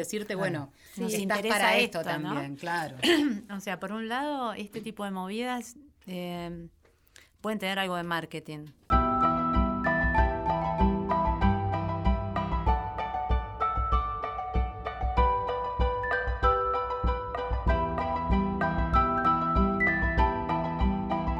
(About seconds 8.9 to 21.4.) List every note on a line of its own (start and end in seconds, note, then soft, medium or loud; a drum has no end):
8.90 10.13 B2 medium
8.90 9.21 E4 medium
8.90 9.23 G4 medium
8.90 9.22 E5 medium
8.90 9.21 G5 medium
8.90 9.22 B5 medium
8.90 9.20 E6 loud
8.90 bombo low medium
9.21 9.53 E3 medium
9.21 9.38 E4 medium
9.21 9.37 E5 medium
9.21 9.38 G5 medium
9.21 9.36 B5 medium
9.21 9.86 E6 medium
9.25 bombo rim medium
9.37 9.52 E4 soft
9.37 9.53 E5 soft
9.37 9.54 B5 medium
9.53 9.85 G3 medium
9.53 9.84 E4 medium
9.53 9.85 E5 medium
9.53 9.84 G5 medium
9.53 9.85 B5 medium
9.53 bombo low medium
9.84 10.16 E3 medium
9.84 10.01 E4 medium
9.84 10.00 E5 medium
9.84 10.01 G5 soft
9.84 10.00 B5 medium
9.84 10.17 A6 medium
9.84 bombo rim medium
10.01 10.17 E4 soft
10.01 10.17 E5 soft
10.01 10.17 B5 soft
10.01 bombo low medium
10.15 11.38 E2 medium
10.15 10.48 E4 medium
10.15 10.49 G4 medium
10.15 10.48 E5 medium
10.15 10.47 G5 medium
10.15 10.45 A5 loud
10.15 10.48 B5 medium
10.15 bombo low medium
10.46 10.78 E3 soft
10.46 10.64 E4 medium
10.46 10.64 E5 medium
10.46 10.64 G5 medium
10.46 10.63 A5 medium
10.46 10.63 B5 medium
10.46 bombo rim soft
10.62 10.79 E5 medium
10.62 10.69 G5 medium
10.62 10.80 B5 medium
10.66 10.78 E4 soft
10.78 11.10 G3 medium
10.78 11.09 E4 medium
10.78 11.09 E5 medium
10.78 11.08 G5 medium
10.78 11.08 A5 medium
10.78 11.10 B5 medium
10.78 bombo low medium
11.09 11.41 E3 medium
11.09 11.26 E4 medium
11.09 11.25 E5 medium
11.09 11.26 G5 medium
11.09 11.24 B5 medium
11.09 bombo rim medium
11.25 11.40 E4 soft
11.25 11.40 E5 soft
11.25 11.40 A5 medium
11.25 11.41 B5 soft
11.25 bombo low medium
11.41 12.63 G2 medium
11.41 11.71 E4 medium
11.41 11.73 G4 medium
11.41 11.72 E5 medium
11.41 12.31 G5 medium
11.41 11.71 G5 medium
11.41 11.73 B5 medium
11.41 bombo low medium
11.72 12.04 E3 medium
11.72 11.88 E4 medium
11.72 11.88 E5 medium
11.72 11.88 G5 medium
11.72 11.87 B5 medium
11.72 bombo rim soft
11.89 12.04 E4 soft
11.89 12.04 E5 soft
11.89 12.04 B5 soft
12.05 12.35 G3 medium
12.05 12.35 E4 medium
12.05 12.36 E5 medium
12.05 12.35 G5 medium
12.05 12.36 B5 medium
12.05 bombo low medium
12.36 12.66 E3 medium
12.36 12.51 E4 medium
12.36 12.51 E5 medium
12.36 12.51 G5 medium
12.36 12.50 B5 medium
12.36 bombo rim medium
12.52 12.68 E4 soft
12.52 12.67 E5 soft
12.52 12.67 B5 medium
12.52 bombo low medium
12.66 12.97 A4 medium
12.66 12.98 D5 medium
12.66 12.99 F#5 medium
12.66 12.98 A5 medium
12.66 bombo low medium
12.98 13.14 A4 medium
12.98 13.14 D5 medium
12.98 13.13 F#5 medium
12.98 13.63 A5 medium
12.98 bombo rim medium
13.14 13.29 D5 soft
13.14 13.30 F#5 medium
13.29 13.59 A4 medium
13.29 13.60 D5 medium
13.29 13.60 F#5 medium
13.29 bombo low medium
13.60 13.76 A4 medium
13.60 13.76 D5 medium
13.60 13.74 F#5 medium
13.60 13.93 E6 medium
13.60 bombo rim medium
13.76 13.91 D5 soft
13.76 13.92 F#5 soft
13.76 bombo low medium
13.92 14.21 A4 medium
13.92 14.22 D5 medium
13.92 14.23 F#5 medium
13.92 14.82 D6 medium
13.92 bombo low medium
14.23 14.39 A4 medium
14.23 14.38 D5 medium
14.23 14.37 F#5 medium
14.23 bombo rim soft
14.38 14.53 D5 soft
14.38 14.54 F#5 medium
14.54 14.83 A4 medium
14.54 14.84 D5 medium
14.54 14.85 F#5 medium
14.54 bombo low medium
14.85 15.01 A4 medium
14.85 15.01 D5 medium
14.85 15.00 F#5 medium
14.85 bombo rim medium
15.01 15.16 D5 soft
15.01 15.17 F#5 medium
15.01 bombo low medium
15.17 15.48 G4 medium
15.17 15.47 B4 medium
15.17 15.48 D5 medium
15.17 15.46 G5 medium
15.17 15.47 B5 medium
15.17 15.48 B5 medium
15.17 bombo low medium
15.47 15.64 B4 medium
15.47 15.64 D5 medium
15.47 15.63 G5 medium
15.47 16.00 B5 medium
15.47 15.63 B5 medium
15.47 bombo rim medium
15.64 15.79 B4 soft
15.64 15.80 D5 soft
15.64 15.80 B5 medium
15.79 16.11 B4 medium
15.79 16.11 D5 medium
15.79 16.10 G5 medium
15.79 16.11 B5 medium
15.79 bombo low medium
16.03 16.11 A6 medium
16.11 16.27 B4 medium
16.11 16.27 D5 medium
16.11 16.27 G5 medium
16.11 16.26 B5 medium
16.11 16.26 G6 loud
16.11 bombo rim medium
16.27 16.42 B4 soft
16.27 16.42 D5 soft
16.27 16.43 B5 medium
16.27 bombo low medium
16.42 16.74 G4 medium
16.42 16.73 B4 medium
16.42 16.74 D5 medium
16.42 16.72 G5 medium
16.42 16.74 B5 medium
16.42 17.33 E6 loud
16.42 bombo low medium
16.73 16.89 B4 medium
16.73 16.90 D5 medium
16.73 16.89 G5 medium
16.73 16.89 B5 medium
16.73 bombo rim soft
16.90 17.06 B4 soft
16.90 17.06 D5 soft
16.90 17.05 B5 medium
17.04 17.36 B4 medium
17.04 17.37 D5 medium
17.04 17.36 G5 medium
17.04 bombo low medium
17.08 17.37 B5 medium
17.35 17.52 B4 medium
17.35 17.52 D5 medium
17.35 17.52 G5 medium
17.35 17.52 B5 medium
17.35 bombo rim medium
17.51 17.68 B4 soft
17.51 17.68 D5 soft
17.51 17.68 B5 soft
17.51 bombo low medium
17.66 18.88 E2 medium
17.66 17.99 E4 medium
17.66 17.99 G4 medium
17.66 17.99 E5 medium
17.66 17.99 G5 medium
17.66 17.82 B5 medium
17.66 18.00 B5 medium
17.66 bombo low medium
17.98 18.29 E3 medium
17.98 18.15 E4 medium
17.98 18.15 E5 medium
17.98 18.15 G5 medium
17.98 18.57 B5 medium
17.98 18.14 B5 medium
17.98 bombo rim medium
18.16 18.31 E4 soft
18.16 18.31 E5 soft
18.16 18.30 B5 medium
18.29 18.61 G3 medium
18.29 18.62 E4 medium
18.29 18.61 E5 medium
18.29 18.61 G5 medium
18.29 18.62 B5 medium
18.29 bombo low medium
18.61 18.92 E3 medium
18.61 18.78 E4 medium
18.61 18.77 E5 medium
18.61 18.77 G5 medium
18.61 18.77 B5 medium
18.61 18.93 G6 medium
18.61 bombo rim medium
18.78 18.93 E4 soft
18.78 18.93 E5 medium
18.78 18.93 B5 medium
18.78 bombo low medium
18.93 20.14 B2 medium
18.93 19.25 E4 medium
18.93 19.25 G4 medium
18.93 19.25 E5 medium
18.93 19.24 G5 medium
18.93 19.25 B5 medium
18.93 19.16 E6 loud
18.93 bombo low medium
19.18 19.24 G6 medium
19.25 19.54 E3 medium
19.25 19.40 E4 medium
19.25 19.41 E5 medium
19.25 19.40 G5 medium
19.25 19.40 B5 medium
19.25 19.76 E6 loud
19.25 bombo rim soft
19.41 19.55 E4 soft
19.41 19.55 E5 soft
19.41 19.55 B5 medium
19.55 19.86 G3 medium
19.55 19.86 E4 medium
19.55 19.86 E5 medium
19.55 19.85 G5 medium
19.55 19.86 B5 medium
19.55 bombo low medium
19.80 19.87 B6 medium
19.86 20.17 E3 medium
19.86 20.02 E4 medium
19.86 20.02 E5 medium
19.86 20.02 G5 medium
19.86 20.01 B5 medium
19.86 20.16 A6 medium
19.86 bombo rim medium
20.02 20.17 E4 soft
20.02 20.17 E5 medium
20.02 20.17 B5 soft
20.02 bombo low medium
20.17 21.39 E2 medium
20.17 20.48 E4 medium
20.17 20.49 G4 medium
20.17 20.49 E5 medium
20.17 20.47 G5 medium
20.17 20.47 A5 loud
20.17 20.49 B5 medium
20.17 bombo low medium
20.49 20.79 E3 medium
20.49 20.64 E4 medium
20.49 20.64 E5 medium
20.49 20.64 G5 medium
20.49 21.32 A5 medium
20.49 20.63 B5 medium
20.49 bombo rim medium
20.64 20.78 E4 soft
20.64 20.79 E5 medium
20.64 20.79 B5 medium
20.79 21.11 G3 medium
20.79 21.09 E4 medium
20.79 21.10 E5 medium
20.79 21.08 G5 medium
20.79 21.10 B5 medium
20.79 bombo low medium
21.10 21.40 E3 medium
21.10 21.26 E4 medium
21.10 21.26 E5 medium
21.10 21.26 G5 medium
21.10 21.26 B5 medium
21.10 bombo rim soft
21.27 21.40 E4 soft
21.27 21.40 E5 soft
21.27 21.40 B5 medium
21.27 bombo low medium
21.37 21.40 A5 medium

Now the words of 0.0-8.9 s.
decirte, bueno, Sí, estás interesa para esto, esto, ¿no? también, claro. o sea, por un lado, este tipo de movidas eh, pueden tener algo de marketing